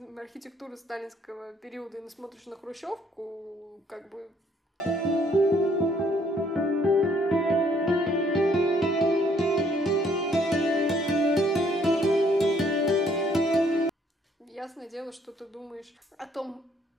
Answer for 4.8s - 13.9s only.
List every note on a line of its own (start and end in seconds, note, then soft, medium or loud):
4.86 5.03 E4 medium
5.04 5.31 D4 medium
5.33 5.51 G4 medium
5.52 5.78 F4 medium
5.80 5.98 E4 medium
5.99 6.17 G4 medium
6.37 6.54 E4 medium
6.55 6.82 D4 medium
6.84 7.02 G4 medium
7.03 7.29 F4 medium
7.31 7.49 E4 medium
7.50 7.85 D4 medium
7.87 8.05 F4 medium
8.06 8.33 D4 medium
8.35 8.53 G4 medium
8.54 8.80 F4 medium
8.82 9.00 E4 medium
9.01 9.19 G4 medium
9.38 9.56 F4 medium
9.57 9.84 D4 medium
9.86 10.03 G4 medium
10.05 10.31 F4 medium
10.33 10.51 E4 medium
10.52 10.87 D4 medium
10.89 11.07 E4 medium
11.08 11.35 D4 medium
11.37 11.54 G4 medium
11.55 11.82 F4 medium
11.84 12.02 E4 medium
12.03 12.20 G4 medium
12.40 12.58 E4 medium
12.59 12.86 D4 medium
12.87 13.05 G4 medium
13.06 13.33 F4 medium
13.35 13.52 E4 medium
13.54 13.89 D4 medium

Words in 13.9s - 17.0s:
ясное дело, что ты думаешь о том,